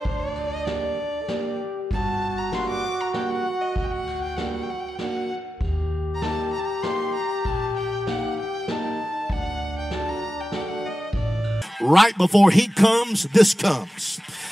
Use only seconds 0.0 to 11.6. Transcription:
0.00 1.23 D4 medium
0.00 0.20 C5 medium
0.05 0.79 D2 medium
0.05 kick medium
0.05 ride soft
0.19 0.50 D5 medium
0.36 ride medium
0.49 0.67 D#5 medium
0.65 0.98 A#3 medium
0.65 0.98 D4 medium
0.65 0.98 G4 medium
0.65 1.59 D5 medium
0.65 snare medium
0.65 ride soft
1.22 1.31 A4 medium
1.28 1.60 A#3 medium
1.28 1.60 D4 medium
1.28 1.92 G4 medium
1.28 1.60 G4 medium
1.28 snare medium
1.28 ride soft
1.91 2.65 G1 loud
1.91 5.30 F#4 loud
1.91 2.40 A5 loud
1.91 kick medium
1.91 ride medium
2.38 2.56 A#5 medium
2.52 2.83 G3 medium
2.52 2.83 A#3 medium
2.52 2.83 D4 medium
2.52 2.69 C6 medium
2.52 snare medium
2.52 ride medium
2.70 3.02 D6 loud
3.00 3.15 A#5 medium
3.14 3.45 G3 medium
3.14 3.45 A#3 medium
3.14 3.45 D4 medium
3.14 3.32 G5 medium
3.14 snare medium
3.14 ride soft
3.31 3.63 F#5 medium
3.61 3.85 D#5 medium
3.75 4.50 D2 medium
3.75 kick medium
3.75 ride soft
3.84 3.93 G5 medium
3.91 4.22 F#5 medium
4.07 ride soft
4.23 4.38 G5 medium
4.36 4.69 G3 medium
4.36 4.69 A#3 medium
4.36 4.69 D4 medium
4.36 4.48 F#5 medium
4.36 snare medium
4.36 ride soft
4.46 4.55 G5 soft
4.54 4.64 F#5 medium
4.63 4.71 G5 medium
4.70 4.81 F#5 medium
4.80 4.89 G5 medium
4.88 4.97 F#5 medium
4.95 5.05 G5 medium
4.95 snare medium
4.95 ride soft
5.00 5.30 A#3 medium
5.00 5.30 D4 medium
5.00 5.30 F#4 medium
5.04 5.31 F#5 medium
5.61 6.34 D#2 medium
5.61 8.69 G4 loud
5.61 kick medium
5.61 ride soft
6.15 6.23 A#5 medium
6.21 6.53 A#3 medium
6.21 6.53 D#4 soft
6.21 6.53 G4 medium
6.21 6.52 A5 medium
6.21 snare medium
6.21 ride medium
6.53 6.61 A#5 loud
6.59 6.66 A5 medium
6.65 6.84 A#5 medium
6.83 7.15 A#3 medium
6.83 7.15 D#4 medium
6.83 7.15 G4 medium
6.83 7.14 C6 medium
6.83 snare medium
6.83 ride medium
7.14 7.47 A#5 loud
7.45 8.19 A#1 medium
7.45 7.76 A5 loud
7.45 kick medium
7.45 ride medium
7.76 8.05 G5 medium
7.76 ride soft
8.06 8.37 A#3 medium
8.06 8.38 D#4 medium
8.06 8.38 F#5 medium
8.06 8.36 F#5 medium
8.06 snare medium
8.06 ride soft
8.40 8.72 G5 medium
8.67 8.99 A#3 medium
8.67 9.31 D#4 medium
8.67 8.99 D#4 medium
8.67 8.99 G4 medium
8.67 9.33 A5 medium
8.67 snare medium
8.67 ride soft
9.29 10.03 D2 medium
9.29 11.47 D4 medium
9.29 9.77 F#5 medium
9.29 kick medium
9.29 ride soft
9.79 9.95 G5 medium
9.90 10.21 A3 medium
9.90 10.21 D4 medium
9.90 10.21 F#4 medium
9.90 10.10 A5 medium
9.90 snare medium
9.90 ride soft
10.09 10.42 A#5 medium
10.41 10.57 G5 medium
10.52 10.82 A3 medium
10.52 10.83 D4 medium
10.52 10.83 F#4 medium
10.52 10.63 F#5 medium
10.52 snare medium
10.52 ride soft
10.61 10.69 G5 medium
10.68 10.87 F#5 medium
10.86 11.15 D#5 medium
11.12 11.62 A1 medium
11.12 11.62 D5 medium
11.12 kick medium
11.12 ride soft
11.44 ride soft

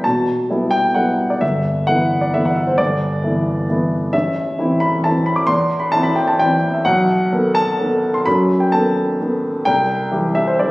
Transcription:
0.04 0.49 B2 medium
0.04 0.73 A5 medium
0.50 0.93 G3 soft
0.50 0.93 B3 soft
0.50 0.93 E4 soft
0.71 0.95 G5 medium
0.94 1.38 G3 soft
0.94 1.38 B3 soft
0.94 1.38 E4 soft
0.94 1.30 F#5 medium
1.30 1.42 D5 medium
1.41 1.87 G1 medium
1.41 1.88 E5 medium
1.87 2.31 E3 soft
1.87 2.31 B3 soft
1.87 2.31 E4 soft
1.87 2.23 F#5 medium
2.21 2.34 D5 medium
2.34 2.75 E3 soft
2.34 2.75 B3 soft
2.34 2.76 E4 soft
2.34 2.46 E5 medium
2.45 2.57 F#5 medium
2.56 2.68 E5 medium
2.67 2.79 C5 medium
2.78 3.22 G1 medium
2.78 3.91 D5 medium
3.24 3.65 E3 soft
3.24 3.66 B3 soft
3.24 3.66 E4 soft
3.70 4.10 E3 soft
3.70 4.10 B3 soft
3.70 4.11 E4 soft
4.13 4.57 A1 medium
4.13 4.81 E5 medium
4.59 5.00 E3 soft
4.59 5.01 C4 soft
4.59 5.01 E4 medium
4.80 5.04 B5 medium
5.04 5.45 E3 soft
5.04 5.45 C4 soft
5.04 5.46 E4 medium
5.04 5.27 A5 medium
5.26 5.37 B5 medium
5.36 5.48 D6 medium
5.47 5.91 E2 medium
5.47 5.81 C6 medium
5.80 5.92 B5 medium
5.92 6.35 E3 soft
5.92 6.36 C4 soft
5.92 6.36 E4 medium
5.92 6.04 A5 medium
6.03 6.15 B5 medium
6.16 6.28 G5 medium
6.28 6.39 A5 medium
6.39 6.82 E3 medium
6.39 6.82 C4 soft
6.39 6.82 E4 soft
6.39 6.74 G5 medium
6.74 6.85 E5 medium
6.85 7.30 B1 medium
6.85 7.55 F#5 medium
7.32 7.76 D#3 medium
7.32 7.76 B3 medium
7.32 7.76 A4 medium
7.55 8.14 A5 loud
7.80 8.22 D#3 soft
7.80 8.23 B3 soft
7.80 8.23 A4 medium
8.14 8.26 C6 medium
8.26 8.71 F#2 medium
8.26 8.60 B5 medium
8.60 8.72 G5 medium
8.72 9.16 D#3 soft
8.72 9.17 B3 medium
8.72 9.17 A4 medium
8.72 9.66 A5 medium
9.20 9.62 D#3 soft
9.20 9.63 B3 soft
9.20 9.63 A4 soft
9.65 10.11 C2 medium
9.65 10.35 G5 medium
10.12 10.56 E3 soft
10.12 10.56 G3 soft
10.12 10.56 G4 medium
10.35 10.47 E5 medium
10.47 10.60 C5 medium
10.59 10.70 E3 soft
10.59 10.70 G3 soft
10.59 10.70 G4 soft
10.59 10.70 D5 medium

